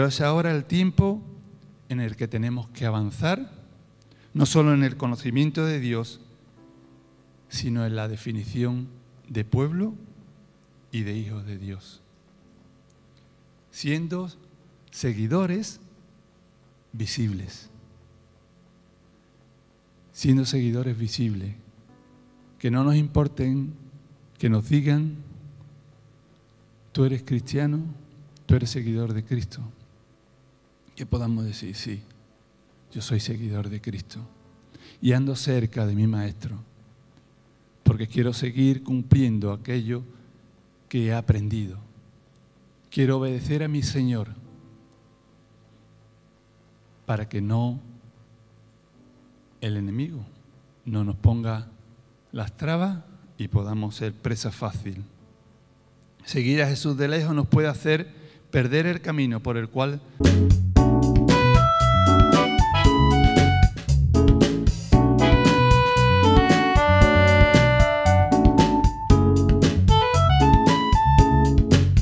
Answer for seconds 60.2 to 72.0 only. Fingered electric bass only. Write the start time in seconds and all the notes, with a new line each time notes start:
60.25 F#2
60.77 B1
61.42 B2
61.55 B1
61.80 B1
61.94 F#2
62.72 G1
62.98 C#2
63.37 F#1
63.88 C#2
64.02 E1
64.41 A1
64.93 B1
65.58 B2
65.71 B1
65.83 muted fingered electric bass stroke
65.96 B1
66.10 F#2
66.88 F#2
67.15 F#2
67.53 B1
68.05 F#2
68.18 A1
68.58 G#1
69.10 F#1
69.76 F#2
69.88 F#1
70.02 muted fingered electric bass stroke
70.14 F#1
70.28 C#2
71.05 C#2
71.18 muted fingered electric bass stroke
71.31 C#2
71.70 F#1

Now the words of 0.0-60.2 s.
es ahora el tiempo en el que tenemos que avanzar, no solo en el conocimiento de Dios, sino en la definición de pueblo y de hijos de Dios, siendo seguidores visibles, siendo seguidores visibles, que no nos importen, que nos digan, tú eres cristiano, tú eres seguidor de Cristo, que podamos decir, sí, yo soy seguidor de Cristo. Y ando cerca de mi Maestro, porque quiero seguir cumpliendo aquello que he aprendido. Quiero obedecer a mi Señor para que no el enemigo no nos ponga las trabas y podamos ser presa fácil. Seguir a Jesús de lejos nos puede hacer perder el camino por el cual